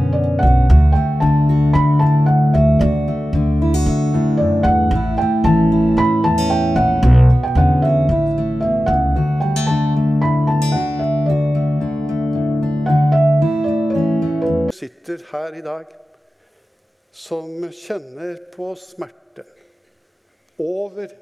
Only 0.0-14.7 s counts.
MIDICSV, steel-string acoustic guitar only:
0, 0, Header, 1, 2, 480
1, 0, Start_track
1, 0, Key_signature, 2, "major"
1, 0, Tempo, 529568
1, 625, Time_signature, 4, 2, 24, 8
1, 13329, End_track
2, 0, Start_track
2, 0, Title_t, "Steel-string acoustic guitar"
2, 0, Program_c, 0, 25
2, 0, Note_on_c, 0, 42, 57
2, 0, Note_on_c, 0, 50, 51
2, 0, Note_on_c, 0, 59, 47
2, 0, Note_on_c, 0, 61, 50
2, 0, Note_on_c, 0, 66, 56
2, 383, Note_off_c, 0, 66, 0
2, 387, Note_on_c, 0, 66, 53
2, 597, Note_off_c, 0, 42, 0
2, 601, Note_off_c, 0, 59, 0
2, 601, Note_off_c, 0, 61, 0
2, 626, Note_on_c, 0, 38, 61
2, 628, Note_off_c, 0, 66, 0
2, 632, Note_on_c, 0, 66, 58
2, 870, Note_on_c, 0, 57, 51
2, 1097, Note_off_c, 0, 50, 0
2, 1101, Note_on_c, 0, 50, 51
2, 1108, Note_on_c, 0, 62, 46
2, 1347, Note_off_c, 0, 66, 0
2, 1351, Note_on_c, 0, 66, 63
2, 1590, Note_off_c, 0, 57, 0
2, 1593, Note_on_c, 0, 57, 50
2, 1818, Note_off_c, 0, 62, 0
2, 1822, Note_on_c, 0, 45, 55
2, 1829, Note_on_c, 0, 62, 49
2, 2297, Note_off_c, 0, 66, 0
2, 2308, Note_on_c, 0, 66, 55
2, 2515, Note_off_c, 0, 62, 0
2, 2515, Note_off_c, 0, 66, 0
2, 2530, Note_off_c, 0, 38, 0
2, 2540, Note_off_c, 0, 45, 0
2, 2541, Note_on_c, 0, 38, 59
2, 2551, Note_on_c, 0, 66, 61
2, 2786, Note_off_c, 0, 57, 0
2, 2789, Note_on_c, 0, 57, 49
2, 3018, Note_off_c, 0, 50, 0
2, 3033, Note_on_c, 0, 50, 53
2, 3042, Note_on_c, 0, 62, 49
2, 3264, Note_off_c, 0, 66, 0
2, 3279, Note_on_c, 0, 64, 62
2, 3389, Note_off_c, 0, 64, 0
2, 3389, Note_on_c, 0, 66, 47
2, 3511, Note_off_c, 0, 57, 0
2, 3514, Note_on_c, 0, 57, 54
2, 3745, Note_off_c, 0, 62, 0
2, 3748, Note_on_c, 0, 45, 55
2, 3756, Note_on_c, 0, 62, 53
2, 3978, Note_off_c, 0, 38, 0
2, 3987, Note_on_c, 0, 42, 54
2, 4219, Note_off_c, 0, 42, 0
2, 4223, Note_on_c, 0, 43, 56
2, 4436, Note_off_c, 0, 57, 0
2, 4437, Note_off_c, 0, 62, 0
2, 4460, Note_off_c, 0, 43, 0
2, 4462, Note_off_c, 0, 45, 0
2, 4462, Note_off_c, 0, 66, 0
2, 4463, Note_off_c, 0, 50, 0
2, 4480, Note_on_c, 0, 45, 66
2, 4490, Note_on_c, 0, 64, 62
2, 4726, Note_on_c, 0, 57, 55
2, 4946, Note_on_c, 0, 52, 56
2, 4954, Note_on_c, 0, 61, 51
2, 5172, Note_off_c, 0, 64, 0
2, 5183, Note_on_c, 0, 64, 65
2, 5423, Note_off_c, 0, 57, 0
2, 5434, Note_on_c, 0, 57, 53
2, 5651, Note_off_c, 0, 61, 0
2, 5651, Note_on_c, 0, 40, 55
2, 5655, Note_on_c, 0, 59, 52
2, 5666, Note_off_c, 0, 45, 0
2, 5780, Note_off_c, 0, 59, 0
2, 5780, Note_on_c, 0, 61, 44
2, 6130, Note_off_c, 0, 64, 0
2, 6141, Note_on_c, 0, 64, 59
2, 6343, Note_off_c, 0, 40, 0
2, 6351, Note_off_c, 0, 52, 0
2, 6355, Note_off_c, 0, 57, 0
2, 6368, Note_on_c, 0, 47, 62
2, 6371, Note_off_c, 0, 64, 0
2, 6375, Note_on_c, 0, 66, 61
2, 6377, Note_off_c, 0, 61, 0
2, 6615, Note_on_c, 0, 59, 49
2, 6847, Note_on_c, 0, 50, 52
2, 6851, Note_off_c, 0, 47, 0
2, 6853, Note_on_c, 0, 61, 44
2, 7094, Note_off_c, 0, 66, 0
2, 7114, Note_on_c, 0, 66, 63
2, 7303, Note_off_c, 0, 61, 0
2, 7306, Note_off_c, 0, 59, 0
2, 7315, Note_off_c, 0, 66, 0
2, 7331, Note_off_c, 0, 50, 0
2, 7343, Note_on_c, 0, 45, 59
2, 7351, Note_on_c, 0, 64, 56
2, 7593, Note_on_c, 0, 57, 48
2, 7819, Note_off_c, 0, 45, 0
2, 7828, Note_on_c, 0, 47, 50
2, 8060, Note_off_c, 0, 47, 0
2, 8064, Note_on_c, 0, 49, 54
2, 8275, Note_off_c, 0, 57, 0
2, 8296, Note_on_c, 0, 38, 55
2, 8299, Note_off_c, 0, 49, 0
2, 8302, Note_off_c, 0, 64, 0
2, 8305, Note_on_c, 0, 66, 48
2, 8536, Note_on_c, 0, 55, 42
2, 8664, Note_off_c, 0, 55, 0
2, 8664, Note_on_c, 0, 57, 37
2, 8788, Note_on_c, 0, 50, 45
2, 8797, Note_on_c, 0, 62, 40
2, 9020, Note_off_c, 0, 57, 0
2, 9032, Note_on_c, 0, 57, 46
2, 9273, Note_on_c, 0, 45, 50
2, 9497, Note_off_c, 0, 62, 0
2, 9501, Note_on_c, 0, 59, 44
2, 9622, Note_off_c, 0, 59, 0
2, 9622, Note_on_c, 0, 62, 38
2, 9735, Note_off_c, 0, 50, 0
2, 9741, Note_off_c, 0, 66, 0
2, 9746, Note_off_c, 0, 45, 0
2, 9746, Note_on_c, 0, 50, 45
2, 9752, Note_on_c, 0, 66, 49
2, 10198, Note_off_c, 0, 66, 0
2, 10218, Note_off_c, 0, 38, 0
2, 10222, Note_off_c, 0, 62, 0
2, 10229, Note_on_c, 0, 38, 55
2, 10237, Note_on_c, 0, 66, 54
2, 10463, Note_off_c, 0, 57, 0
2, 10466, Note_on_c, 0, 57, 46
2, 10686, Note_off_c, 0, 50, 0
2, 10697, Note_on_c, 0, 50, 42
2, 10706, Note_on_c, 0, 62, 41
2, 10953, Note_off_c, 0, 57, 0
2, 10956, Note_on_c, 0, 57, 51
2, 11192, Note_on_c, 0, 45, 49
2, 11426, Note_off_c, 0, 62, 0
2, 11444, Note_on_c, 0, 62, 47
2, 11662, Note_off_c, 0, 50, 0
2, 11669, Note_off_c, 0, 45, 0
2, 11673, Note_off_c, 0, 66, 0
2, 11677, Note_on_c, 0, 50, 52
2, 11688, Note_on_c, 0, 66, 51
2, 12124, Note_off_c, 0, 57, 0
2, 12127, Note_off_c, 0, 62, 0
2, 12128, Note_off_c, 0, 66, 0
2, 12150, Note_off_c, 0, 38, 0
2, 12152, Note_off_c, 0, 50, 0
2, 12158, Note_on_c, 0, 45, 60
2, 12163, Note_on_c, 0, 64, 57
2, 12401, Note_on_c, 0, 57, 47
2, 12634, Note_on_c, 0, 52, 44
2, 12643, Note_on_c, 0, 61, 45
2, 12875, Note_off_c, 0, 57, 0
2, 12889, Note_on_c, 0, 57, 51
2, 13112, Note_on_c, 0, 40, 46
2, 13114, Note_off_c, 0, 45, 0
2, 13329, Note_off_c, 0, 40, 0
2, 13329, Note_off_c, 0, 52, 0
2, 13329, Note_off_c, 0, 57, 0
2, 13329, Note_off_c, 0, 61, 0
2, 13329, Note_off_c, 0, 64, 0
2, 13329, End_track
0, 0, End_of_file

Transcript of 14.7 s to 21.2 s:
sitter her i dag som kjenner på smerte over